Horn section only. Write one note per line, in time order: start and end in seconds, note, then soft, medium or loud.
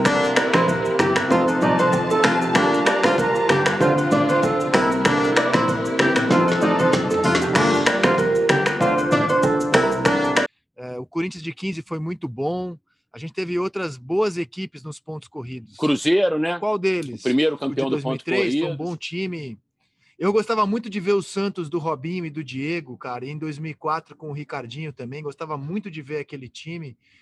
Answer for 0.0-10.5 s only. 0.05 0.31 D3 loud
0.05 0.31 A#3 loud
0.05 0.31 D4 loud
0.54 0.65 C3 medium
0.54 0.65 A#3 medium
0.54 0.65 E4 loud
1.00 1.13 E3 medium
1.00 1.13 C4 medium
1.00 1.13 G4 medium
1.31 1.45 C3 medium
1.31 1.45 A3 medium
1.31 1.45 F4 loud
1.62 1.76 C3 medium
1.62 1.76 A3 medium
1.62 1.76 D#4 loud
2.24 2.38 C3 medium
2.24 2.38 A3 medium
2.24 2.38 F4 medium
2.56 2.81 A#2 loud
2.56 2.81 A3 loud
2.56 2.81 D4 loud
3.04 3.15 D3 medium
3.04 3.15 A#3 medium
3.04 3.15 F4 loud
3.49 3.63 D3 medium
3.49 3.63 A#3 medium
3.49 3.63 G4 medium
3.81 3.94 D3 medium
3.81 3.94 C4 medium
3.81 3.94 F4 medium
4.12 4.26 A2 medium
4.12 4.26 F3 medium
4.12 4.26 D4 loud
4.75 4.88 C3 medium
4.75 4.88 A#3 medium
4.75 4.88 E4 loud
5.06 5.31 D3 loud
5.06 5.31 A#3 loud
5.06 5.31 D4 loud
5.54 5.65 C3 medium
5.54 5.65 A#3 medium
5.54 5.65 E4 loud
5.99 6.13 E3 medium
5.99 6.13 C4 medium
5.99 6.13 G4 medium
6.31 6.44 C3 medium
6.31 6.44 A3 medium
6.31 6.44 F4 loud
6.62 6.76 C3 medium
6.62 6.76 A3 medium
6.62 6.76 D#4 loud
7.24 7.35 C3 medium
7.24 7.35 A3 medium
7.24 7.35 F4 medium
7.56 7.81 A#2 loud
7.56 7.81 A3 loud
7.56 7.81 D4 loud
8.04 8.15 D3 medium
8.04 8.15 A#3 medium
8.04 8.15 F4 loud
8.49 8.63 D3 medium
8.49 8.63 A#3 medium
8.49 8.63 G4 medium
8.80 8.94 D3 medium
8.80 8.94 C4 medium
8.80 8.94 F4 loud
9.12 9.26 A2 medium
9.12 9.26 F3 medium
9.12 9.26 D4 loud
9.74 9.88 C3 medium
9.74 9.88 A#3 medium
9.74 9.88 E4 loud
10.06 10.31 D3 loud
10.06 10.31 A#3 loud
10.06 10.31 D4 loud